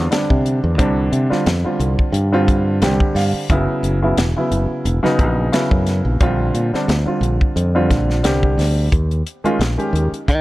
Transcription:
0.11 0.73 D3 medium
0.11 0.73 G3 medium
0.11 0.73 C4 medium
0.11 0.73 D4 medium
0.11 snare loud
0.11 closed hi-hat medium
0.30 0.59 C3 medium
0.30 kick medium
0.46 closed hi-hat medium
0.64 0.79 E2 medium
0.78 1.08 C2 medium
0.78 1.25 D3 medium
0.78 1.26 G3 medium
0.78 1.26 C4 medium
0.78 1.26 D4 loud
0.78 kick loud
0.78 closed hi-hat medium
1.12 1.28 C3 medium
1.12 closed hi-hat medium
1.30 1.45 D3 medium
1.30 1.45 G3 medium
1.30 1.45 C4 medium
1.30 1.45 F4 medium
1.30 muted fingered electric bass stroke soft
1.30 snare soft
1.46 1.62 F2 medium
1.46 1.55 C4 soft
1.46 1.56 G4 soft
1.46 snare loud
1.46 closed hi-hat medium
1.64 2.25 D3 medium
1.64 2.26 G3 medium
1.64 2.26 C4 medium
1.64 2.26 F4 medium
1.64 muted fingered electric bass stroke soft
1.79 1.96 C2 medium
1.79 closed hi-hat medium
1.99 kick medium
2.12 2.83 G2 medium
2.12 closed hi-hat medium
2.32 2.77 D3 medium
2.32 2.78 G3 medium
2.32 2.78 C4 medium
2.32 2.78 F4 loud
2.48 kick medium
2.48 closed hi-hat medium
2.82 2.98 C2 medium
2.82 3.44 D3 medium
2.82 3.44 G3 medium
2.82 3.44 C4 medium
2.82 3.44 G4 medium
2.82 3.14 G5 medium
2.82 snare loud
2.82 closed hi-hat medium
3.00 kick medium
3.15 3.31 G2 medium
3.15 3.48 F5 medium
3.15 snare soft
3.15 open hi-hat medium
3.33 muted fingered electric bass stroke soft
3.50 3.66 F#1 loud
3.50 3.97 C#3 loud
3.50 3.97 F#3 loud
3.50 3.97 B3 medium
3.50 3.97 E4 loud
3.50 kick loud
3.50 closed hi-hat medium
3.83 4.12 F#1 medium
3.83 closed hi-hat medium
4.02 4.16 C#3 medium
4.02 4.16 F#3 medium
4.02 4.16 B3 medium
4.02 4.17 E4 medium
4.17 4.33 E1 medium
4.17 4.26 B3 soft
4.17 4.27 F#4 soft
4.17 snare loud
4.17 closed hi-hat medium
4.36 4.97 C#3 medium
4.36 4.97 F#3 medium
4.36 4.97 B3 medium
4.36 4.97 E4 medium
4.51 4.67 F#1 medium
4.51 closed hi-hat medium
4.70 muted fingered electric bass stroke soft
4.85 5.01 E1 medium
4.85 closed hi-hat medium
5.03 5.48 C#3 medium
5.03 5.48 F#3 medium
5.03 5.48 B3 medium
5.03 5.49 D#4 loud
5.03 muted fingered electric bass stroke soft
5.03 snare soft
5.19 5.48 A#1 loud
5.19 kick medium
5.19 closed hi-hat medium
5.52 6.15 C#3 medium
5.52 6.15 F#3 medium
5.52 6.15 B3 medium
5.52 6.15 E4 medium
5.52 snare loud
5.52 closed hi-hat medium
5.71 6.01 F#2 medium
5.71 kick medium
5.87 snare soft
5.87 closed hi-hat medium
6.05 6.18 A#1 medium
6.20 6.50 A#1 medium
6.20 6.68 D3 medium
6.20 6.68 G3 medium
6.20 6.68 C4 medium
6.20 6.69 F4 loud
6.20 kick loud
6.20 closed hi-hat medium
6.54 6.71 A#2 medium
6.54 closed hi-hat medium
6.73 6.87 D3 medium
6.73 6.87 G3 medium
6.73 6.88 C4 medium
6.73 6.88 D4 medium
6.73 muted fingered electric bass stroke soft
6.73 snare soft
6.88 7.04 D2 loud
6.88 6.98 C4 soft
6.88 6.98 F4 soft
6.88 snare loud
6.88 closed hi-hat medium
7.06 7.67 D3 medium
7.06 7.67 G3 medium
7.06 7.67 C4 medium
7.06 7.68 F4 medium
7.06 muted fingered electric bass stroke soft
7.21 7.38 A#1 loud
7.21 closed hi-hat medium
7.41 kick medium
7.56 7.90 F2 medium
7.56 closed hi-hat medium
7.75 8.20 D3 medium
7.75 8.20 G3 medium
7.75 8.20 C4 medium
7.75 8.20 F4 loud
7.91 8.21 A#1 medium
7.91 kick medium
7.91 snare soft
7.91 closed hi-hat medium
8.10 snare soft
8.23 8.55 C2 medium
8.23 8.86 D3 medium
8.23 8.86 G3 medium
8.23 8.86 C4 medium
8.23 8.87 G4 medium
8.23 snare loud
8.23 closed hi-hat medium
8.43 kick medium
8.58 8.88 D2 medium
8.58 snare soft
8.58 open hi-hat medium
8.92 9.22 D#2 medium
8.92 kick medium
8.92 closed hi-hat medium
9.11 closed hi-hat soft
9.27 closed hi-hat medium
9.44 9.58 D#3 medium
9.44 9.59 G#3 medium
9.44 9.58 C#4 medium
9.44 9.59 F4 loud
9.44 muted fingered electric bass stroke soft
9.44 closed hi-hat soft
9.59 9.76 A#1 medium
9.59 9.69 C#4 soft
9.59 9.69 F4 soft
9.59 snare medium
9.59 closed hi-hat medium
9.77 10.08 D#3 medium
9.77 10.09 G#3 medium
9.77 10.09 C#4 medium
9.77 10.09 G4 medium
9.77 closed hi-hat soft
9.93 10.09 D#2 medium
9.93 closed hi-hat soft
10.12 10.20 C#4 soft
10.12 10.21 D#4 soft
10.12 muted fingered electric bass stroke soft
10.12 closed hi-hat soft
10.28 10.41 D#3 medium
10.28 kick medium
10.28 closed hi-hat medium

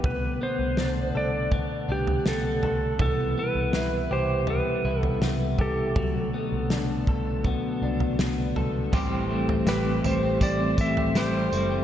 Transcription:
0.00 0.36 C2 medium
0.00 2.96 B2 medium
0.00 2.97 D3 medium
0.00 2.97 A3 medium
0.00 0.41 B3 medium
0.00 0.11 E4 medium
0.00 0.11 G4 medium
0.00 2.97 F#5 medium
0.00 kick medium
0.04 0.43 B4 medium
0.04 floor tom loud
0.42 1.52 B3 medium
0.42 1.17 C5 medium
0.59 0.76 C2 medium
0.77 1.10 C2 medium
0.77 1.88 D4 medium
0.77 snare medium
1.15 1.64 C2 medium
1.15 2.62 A4 medium
1.15 1.50 D5 medium
1.52 2.26 B3 medium
1.52 kick medium
1.52 floor tom medium
1.89 2.21 C2 medium
1.89 3.07 D4 medium
1.89 2.25 G4 medium
2.07 floor tom medium
2.26 2.59 C2 medium
2.26 3.00 B3 medium
2.26 3.00 A4 medium
2.26 snare loud
2.63 2.96 C2 medium
2.63 3.08 A4 medium
2.63 floor tom soft
2.99 3.33 C2 medium
2.99 8.89 B2 medium
2.99 5.94 C3 medium
2.99 5.93 E3 medium
2.99 5.94 G3 medium
2.99 3.37 B3 medium
2.99 5.93 E4 medium
2.99 3.39 A4 medium
2.99 kick medium
2.99 floor tom medium
3.38 4.47 B3 medium
3.38 4.12 B4 medium
3.55 3.72 C2 medium
3.73 4.06 C2 medium
3.73 4.84 E4 medium
3.73 snare loud
4.11 4.60 C2 medium
4.11 5.58 G4 medium
4.11 4.50 C5 loud
4.47 5.22 B3 medium
4.47 5.01 B4 medium
4.47 floor tom medium
4.85 5.18 C2 loud
4.85 6.04 E4 medium
5.01 5.19 A4 medium
5.01 floor tom medium
5.22 5.54 C2 medium
5.22 6.34 B3 medium
5.22 snare loud
5.58 5.92 C2 medium
5.58 6.04 G4 medium
5.58 8.15 A4 loud
5.58 kick medium
5.58 floor tom soft
5.96 6.29 C2 medium
5.96 8.90 D3 medium
5.96 8.93 F#3 medium
5.96 8.90 F#3 medium
5.96 8.90 A3 medium
5.96 8.90 F#4 medium
5.96 kick medium
5.96 floor tom medium
6.34 7.44 B3 medium
6.52 6.69 C2 medium
6.70 7.03 C2 medium
6.70 7.81 D4 medium
6.70 snare medium
7.07 7.56 C2 medium
7.07 8.56 A4 medium
7.07 kick medium
7.44 8.18 B3 medium
7.44 kick medium
7.44 floor tom medium
7.82 8.14 C2 medium
7.82 9.01 D4 medium
8.00 floor tom medium
8.19 8.51 C2 medium
8.19 9.00 B3 medium
8.19 snare loud
8.56 8.88 C2 medium
8.56 8.93 A4 medium
8.56 floor tom soft
8.92 9.58 A1 loud
8.92 9.29 A2 medium
8.92 9.30 E3 medium
8.92 10.41 E3 medium
8.92 11.83 E3 medium
8.92 9.30 G3 medium
8.92 11.83 G3 medium
8.92 11.83 A3 medium
8.92 11.83 C4 medium
8.92 9.30 C4 medium
8.92 9.29 E4 medium
8.92 11.83 G4 medium
8.92 9.67 G4 medium
8.92 9.28 C5 loud
8.92 kick loud
8.92 floor tom loud
8.92 tambourine medium
9.12 9.48 C4 medium
9.29 9.66 G3 medium
9.29 10.03 A3 medium
9.29 9.66 C4 medium
9.29 9.67 E4 medium
9.29 9.66 C5 medium
9.49 9.85 C4 medium
9.49 floor tom medium
9.66 9.99 A1 medium
9.66 10.03 A2 medium
9.66 10.04 E3 medium
9.66 10.04 G3 medium
9.66 10.04 C4 medium
9.66 10.03 E4 medium
9.66 10.42 G4 medium
9.66 10.06 B4 medium
9.66 snare loud
9.66 tambourine medium
9.86 10.22 C4 medium
10.03 10.37 A1 loud
10.03 10.39 G3 medium
10.03 10.77 A3 medium
10.03 10.40 C4 soft
10.03 10.41 E4 medium
10.03 10.40 C5 medium
10.03 10.43 C5 medium
10.03 floor tom medium
10.03 tambourine medium
10.23 10.59 C4 medium
10.40 10.74 A1 medium
10.40 11.83 E3 medium
10.40 10.77 G3 medium
10.40 10.78 C4 medium
10.40 10.77 E4 medium
10.40 11.15 G4 medium
10.40 10.76 C5 medium
10.40 10.80 D5 medium
10.40 kick medium
10.40 tambourine medium
10.60 10.96 C4 medium
10.77 11.11 A1 medium
10.77 11.14 G3 soft
10.77 11.51 A3 medium
10.77 11.14 C4 soft
10.77 11.15 E4 soft
10.77 11.14 C5 medium
10.77 kick loud
10.77 tambourine medium
10.81 11.17 E5 loud
10.97 11.33 C4 medium
10.97 floor tom medium
11.14 11.48 A1 loud
11.14 11.52 A2 medium
11.14 11.52 E3 medium
11.14 11.52 G3 medium
11.14 11.52 C4 medium
11.14 11.52 E4 loud
11.14 11.83 G4 medium
11.14 11.51 C5 loud
11.14 11.83 C5 medium
11.14 snare loud
11.14 tambourine medium
11.34 11.69 C4 medium
11.52 11.83 F#1 medium
11.52 11.83 G3 soft
11.52 11.83 A3 medium
11.52 11.83 C4 soft
11.52 11.83 E4 soft
11.52 11.83 C5 medium
11.52 tambourine medium
11.71 11.83 C4 medium

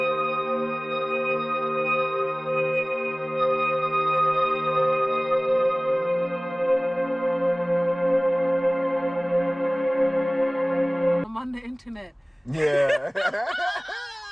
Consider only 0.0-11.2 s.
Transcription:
0.00 4.74 D#3 medium
0.00 8.50 A#3 medium
0.00 4.74 G4 medium
0.00 11.24 C5 medium
0.00 4.75 D#6 medium
4.74 11.24 F3 medium
5.10 11.24 C#4 medium
7.06 11.24 G#3 medium

